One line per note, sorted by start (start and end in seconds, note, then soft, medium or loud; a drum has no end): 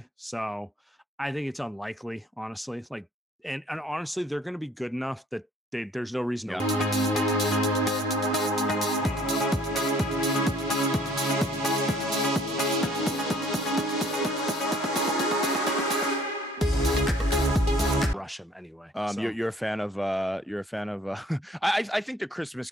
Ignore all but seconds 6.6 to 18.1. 6.60 9.01 G#2 medium
6.60 12.79 G#3 medium
6.60 6.78 C4 medium
6.60 6.78 D#4 medium
6.60 9.01 D#4 medium
6.60 6.78 G#4 loud
6.60 9.01 C5 medium
6.69 closed hi-hat medium
6.69 cabasa soft
6.80 6.93 G#2 medium
6.80 6.93 G#3 medium
6.80 6.93 C4 medium
6.80 7.13 C4 medium
6.80 7.13 D#4 medium
6.80 6.93 D#4 medium
6.80 7.13 G#4 medium
6.80 6.93 G#4 loud
6.80 closed hi-hat soft
6.80 cabasa soft
6.92 open hi-hat loud
6.92 cabasa medium
7.04 closed hi-hat soft
7.04 cabasa soft
7.15 7.48 G#2 medium
7.15 7.48 G#3 medium
7.15 7.49 C4 medium
7.15 7.49 C4 loud
7.15 7.49 D#4 medium
7.15 7.49 G#4 loud
7.15 7.49 G#4 medium
7.15 closed hi-hat medium
7.15 cabasa soft
7.28 closed hi-hat soft
7.28 cabasa soft
7.40 open hi-hat loud
7.40 cabasa medium
7.51 7.64 G#2 medium
7.51 7.64 G#3 medium
7.51 7.64 C4 medium
7.51 7.84 C4 medium
7.51 7.84 D#4 medium
7.51 7.64 D#4 medium
7.51 7.84 G#4 loud
7.51 7.64 G#4 medium
7.51 closed hi-hat soft
7.51 cabasa soft
7.63 closed hi-hat medium
7.63 cabasa soft
7.75 closed hi-hat soft
7.75 cabasa soft
7.86 7.99 G#2 medium
7.86 7.99 G#3 medium
7.86 7.99 C4 medium
7.86 8.20 C4 medium
7.86 8.20 D#4 medium
7.86 7.99 D#4 medium
7.86 8.20 G#4 loud
7.86 8.00 G#4 loud
7.86 open hi-hat loud
7.86 cabasa medium
7.99 closed hi-hat soft
7.99 cabasa soft
8.11 closed hi-hat medium
8.11 cabasa soft
8.22 8.67 C4 medium
8.22 8.67 D#4 medium
8.22 8.67 G#4 loud
8.22 closed hi-hat soft
8.22 cabasa soft
8.33 8.46 G#2 medium
8.33 8.46 G#3 medium
8.33 8.47 C4 medium
8.33 8.47 D#4 medium
8.33 8.47 G#4 medium
8.33 open hi-hat loud
8.33 cabasa medium
8.46 closed hi-hat soft
8.46 cabasa soft
8.58 closed hi-hat medium
8.58 cabasa soft
8.69 8.82 G#2 loud
8.69 8.82 G#3 medium
8.69 8.82 C4 medium
8.69 9.02 C4 medium
8.69 9.02 D#4 medium
8.69 8.82 D#4 medium
8.69 9.02 G#4 loud
8.69 8.82 G#4 loud
8.69 closed hi-hat soft
8.69 cabasa soft
8.81 open hi-hat loud
8.81 cabasa medium
8.94 cabasa soft
9.04 9.37 C#3 medium
9.04 12.79 C#3 medium
9.04 9.37 G#3 medium
9.04 9.38 C#4 medium
9.04 9.38 E4 medium
9.04 12.79 E4 medium
9.04 9.38 E4 medium
9.04 9.38 G#4 medium
9.04 12.79 C#5 medium
9.04 kick loud
9.04 closed hi-hat medium
9.04 riser medium
9.04 cabasa soft
9.17 closed hi-hat soft
9.17 cabasa soft
9.29 open hi-hat loud
9.29 cabasa medium
9.40 9.53 C#3 medium
9.40 9.53 G#3 medium
9.40 9.53 C#4 medium
9.40 9.73 C#4 medium
9.40 9.73 E4 medium
9.40 9.53 E4 medium
9.40 9.73 G#4 medium
9.40 9.53 G#4 medium
9.40 closed hi-hat soft
9.40 cabasa soft
9.52 kick loud
9.52 closed hi-hat medium
9.52 cabasa soft
9.64 closed hi-hat soft
9.64 cabasa soft
9.75 9.88 C#3 medium
9.75 9.88 G#3 medium
9.75 9.88 C#4 medium
9.75 9.98 C#4 medium
9.75 9.98 E4 medium
9.75 9.88 E4 medium
9.75 9.98 G#4 medium
9.75 9.89 G#4 medium
9.75 open hi-hat loud
9.75 cabasa medium
9.88 closed hi-hat soft
9.88 cabasa soft
9.99 10.32 C#3 medium
9.99 10.32 G#3 medium
9.99 10.32 C#4 medium
9.99 10.32 E4 medium
9.99 10.32 G#4 loud
9.99 10.32 G#4 medium
9.99 kick loud
9.99 closed hi-hat medium
9.99 cabasa soft
10.11 closed hi-hat soft
10.11 cabasa soft
10.23 open hi-hat loud
10.23 cabasa medium
10.34 10.47 C#3 medium
10.34 10.47 G#3 medium
10.34 10.47 C#4 medium
10.34 10.68 C#4 medium
10.34 10.68 E4 medium
10.34 10.48 E4 medium
10.34 10.68 G#4 medium
10.34 10.48 G#4 medium
10.34 cabasa soft
10.47 kick loud
10.47 closed hi-hat medium
10.47 cabasa soft
10.58 closed hi-hat soft
10.58 cabasa soft
10.70 10.82 C#3 medium
10.70 10.83 G#3 medium
10.70 10.83 C#4 medium
10.70 10.92 C#4 medium
10.70 10.92 E4 medium
10.70 10.83 E4 medium
10.70 10.92 G#4 medium
10.70 10.83 G#4 loud
10.70 open hi-hat loud
10.70 cabasa medium
10.82 closed hi-hat soft
10.82 cabasa soft
10.93 11.26 C#3 medium
10.93 11.27 G#3 medium
10.93 11.27 C#4 medium
10.93 11.27 E4 medium
10.93 11.27 G#4 loud
10.93 11.27 G#4 medium
10.93 kick loud
10.93 closed hi-hat medium
10.93 cabasa soft
11.06 closed hi-hat soft
11.06 cabasa soft
11.18 open hi-hat loud
11.18 cabasa medium
11.29 11.42 C#3 medium
11.29 11.42 G#3 medium
11.29 11.42 C#4 medium
11.29 11.62 C#4 medium
11.29 11.62 E4 medium
11.29 11.42 E4 medium
11.29 11.62 G#4 medium
11.29 11.42 G#4 medium
11.29 closed hi-hat soft
11.29 cabasa soft
11.41 kick loud
11.41 closed hi-hat medium
11.41 cabasa soft
11.53 closed hi-hat soft
11.53 cabasa soft
11.64 11.77 C#3 medium
11.64 11.77 G#3 medium
11.64 11.77 C#4 medium
11.64 11.87 C#4 medium
11.64 11.87 E4 medium
11.64 11.77 E4 medium
11.64 11.87 G#4 medium
11.64 11.78 G#4 loud
11.64 open hi-hat loud
11.64 cabasa medium
11.77 closed hi-hat soft
11.77 cabasa soft
11.88 12.21 C#3 medium
11.88 12.21 G#3 medium
11.88 12.21 C#4 medium
11.88 12.21 C#4 loud
11.88 12.21 E4 medium
11.88 12.21 G#4 loud
11.88 12.21 G#4 medium
11.88 kick loud
11.88 closed hi-hat medium
11.88 cabasa soft
12.00 closed hi-hat soft
12.00 cabasa soft
12.12 open hi-hat loud
12.12 cabasa medium
12.23 12.36 C#3 medium
12.23 12.36 G#3 medium
12.23 12.36 C#4 medium
12.23 12.57 C#4 medium
12.23 12.57 E4 medium
12.23 12.36 E4 medium
12.23 12.57 G#4 medium
12.23 12.37 G#4 medium
12.23 closed hi-hat soft
12.23 cabasa soft
12.36 kick loud
12.36 closed hi-hat medium
12.36 cabasa soft
12.48 closed hi-hat soft
12.48 cabasa soft
12.59 12.72 C#3 medium
12.59 12.72 G#3 medium
12.59 12.72 C#4 medium
12.59 12.81 C#4 medium
12.59 12.81 E4 medium
12.59 12.72 E4 medium
12.59 12.81 G#4 medium
12.59 12.72 G#4 loud
12.59 open hi-hat loud
12.59 cabasa medium
12.71 closed hi-hat soft
12.71 cabasa soft
12.82 16.10 G#2 medium
12.82 13.15 C#3 medium
12.82 16.10 G#3 medium
12.82 13.15 G#3 medium
12.82 13.16 C#4 medium
12.82 13.16 C#4 loud
12.82 13.16 D#4 medium
12.82 16.10 D#4 medium
12.82 13.16 D#4 medium
12.82 13.16 G#4 loud
12.82 13.16 G#4 medium
12.82 16.10 B4 medium
12.82 kick loud
12.82 closed hi-hat loud
12.82 cabasa soft
12.95 closed hi-hat soft
12.95 cabasa soft
13.07 kick loud
13.07 open hi-hat loud
13.07 cabasa medium
13.18 13.28 C#3 medium
13.18 13.28 G#3 medium
13.18 13.28 C#4 medium
13.18 13.28 D#4 medium
13.18 13.29 D#4 medium
13.18 13.28 G#4 loud
13.18 13.29 G#4 medium
13.18 closed hi-hat soft
13.18 cabasa soft
13.29 13.63 C#3 medium
13.29 13.63 G#3 medium
13.29 13.63 C#4 medium
13.29 13.63 C#4 loud
13.29 13.63 D#4 medium
13.29 13.63 G#4 loud
13.29 13.63 G#4 medium
13.29 kick loud
13.29 closed hi-hat loud
13.29 cabasa soft
13.42 closed hi-hat soft
13.42 cabasa soft
13.54 kick loud
13.54 open hi-hat loud
13.54 cabasa medium
13.65 13.75 C#3 medium
13.65 13.75 G#3 medium
13.65 13.76 C#4 medium
13.65 13.76 D#4 medium
13.65 13.76 G#4 loud
13.65 13.76 G#4 medium
13.65 closed hi-hat soft
13.65 cabasa soft
13.77 14.10 C#3 medium
13.77 14.10 G#3 medium
13.77 14.10 C#4 medium
13.77 14.10 C#4 loud
13.77 14.10 D#4 medium
13.77 14.10 G#4 loud
13.77 14.10 G#4 medium
13.77 kick loud
13.77 closed hi-hat medium
13.77 cabasa soft
13.89 closed hi-hat soft
13.89 cabasa soft
14.01 kick loud
14.01 open hi-hat loud
14.01 cabasa medium
14.12 14.23 C#3 medium
14.12 14.23 G#3 medium
14.12 14.23 C#4 medium
14.12 14.23 D#4 medium
14.12 14.23 G#4 loud
14.12 14.23 G#4 medium
14.12 closed hi-hat soft
14.12 cabasa soft
14.24 14.57 C#3 medium
14.24 14.57 G#3 medium
14.24 14.57 C#4 medium
14.24 14.57 C#4 loud
14.24 14.57 D#4 medium
14.24 14.57 G#4 loud
14.24 14.58 G#4 medium
14.24 kick loud
14.24 closed hi-hat loud
14.24 cabasa soft
14.37 closed hi-hat soft
14.37 cabasa soft
14.48 kick loud
14.48 open hi-hat medium
14.48 cabasa medium
14.60 14.70 C#3 medium
14.60 14.70 G#3 medium
14.60 14.70 C#4 medium
14.60 14.70 D#4 medium
14.60 14.70 G#4 loud
14.60 14.71 G#4 medium
14.60 closed hi-hat soft
14.60 cabasa soft
14.71 14.94 C#3 medium
14.71 14.94 G#3 medium
14.71 14.94 C#4 medium
14.71 14.94 C#4 loud
14.71 14.94 D#4 medium
14.71 14.94 G#4 loud
14.71 14.94 G#4 medium
14.71 kick loud
14.71 closed hi-hat loud
14.71 cabasa soft
14.84 kick medium
14.84 closed hi-hat soft
14.84 cabasa soft
14.95 15.17 C#3 medium
14.95 15.17 G#3 medium
14.95 15.17 C#4 medium
14.95 15.17 C#4 loud
14.95 15.18 D#4 medium
14.95 15.17 G#4 loud
14.95 15.18 G#4 medium
14.95 kick loud
14.95 open hi-hat loud
14.95 cabasa medium
15.08 kick medium
15.08 closed hi-hat soft
15.08 cabasa soft
15.19 15.41 C#3 medium
15.19 15.41 G#3 medium
15.19 15.41 C#4 medium
15.19 15.41 C#4 loud
15.19 15.41 D#4 medium
15.19 15.41 G#4 loud
15.19 15.41 G#4 medium
15.19 kick loud
15.19 closed hi-hat loud
15.19 cabasa soft
15.31 kick medium
15.31 closed hi-hat soft
15.31 cabasa soft
15.42 15.64 C#3 medium
15.42 15.64 G#3 medium
15.42 15.65 C#4 medium
15.42 15.65 C#4 loud
15.42 15.65 D#4 medium
15.42 15.65 G#4 loud
15.42 15.65 G#4 medium
15.42 kick loud
15.42 open hi-hat loud
15.42 cabasa medium
15.55 kick medium
15.55 cabasa soft
15.66 15.88 C#3 medium
15.66 15.88 G#3 medium
15.66 15.88 C#4 medium
15.66 15.88 C#4 loud
15.66 15.88 D#4 medium
15.66 15.88 G#4 loud
15.66 15.89 G#4 medium
15.66 kick loud
15.66 closed hi-hat medium
15.66 cabasa soft
15.78 kick loud
15.78 closed hi-hat soft
15.78 cabasa soft
15.89 16.12 C#3 medium
15.89 16.12 G#3 medium
15.89 16.12 C#4 medium
15.89 16.12 C#4 loud
15.89 16.12 D#4 medium
15.89 16.12 G#4 loud
15.89 16.12 G#4 medium
15.89 kick loud
15.89 open hi-hat loud
15.89 cabasa medium
16.02 kick medium
16.02 closed hi-hat soft
16.02 cabasa soft
16.61 18.14 C#3 medium
16.61 16.94 C#4 loud
16.61 18.14 C#4 medium
16.61 16.94 E4 medium
16.61 18.14 E4 medium
16.61 16.94 G#4 loud
16.61 18.14 G#4 medium
16.61 kick loud
16.61 closed hi-hat loud
16.61 crash loud
16.61 sub drop medium
16.61 cabasa soft
16.73 16.82 C#2 loud
16.73 closed hi-hat soft
16.85 17.03 C#2 loud
16.85 open hi-hat loud
16.85 cabasa medium
16.96 17.29 C#4 medium
16.96 17.29 E4 medium
16.96 17.29 G#4 loud
16.96 cross-stick medium
16.96 cabasa soft
17.08 kick loud
17.08 clap loud
17.08 closed hi-hat loud
17.08 cabasa soft
17.20 cross-stick medium
17.20 closed hi-hat soft
17.32 17.50 C#2 medium
17.32 17.65 C#4 medium
17.32 17.65 E4 medium
17.32 17.64 G#4 loud
17.32 17.65 G#4 loud
17.32 clap medium
17.32 open hi-hat loud
17.32 cabasa medium
17.44 closed hi-hat soft
17.44 cabasa soft
17.56 kick loud
17.56 closed hi-hat loud
17.56 cabasa soft
17.67 18.12 C#4 medium
17.67 18.12 E4 medium
17.67 18.12 G#4 loud
17.67 closed hi-hat soft
17.79 17.97 C#2 medium
17.79 open hi-hat loud
17.79 cabasa medium
17.91 closed hi-hat soft
17.91 cabasa soft
18.03 kick loud
18.03 clap loud
18.03 closed hi-hat loud
18.03 cabasa soft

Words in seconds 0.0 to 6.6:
Yep. So I think it's unlikely, honestly. Like, and, and honestly, they're going to be good enough that they, there's no reason Yeah.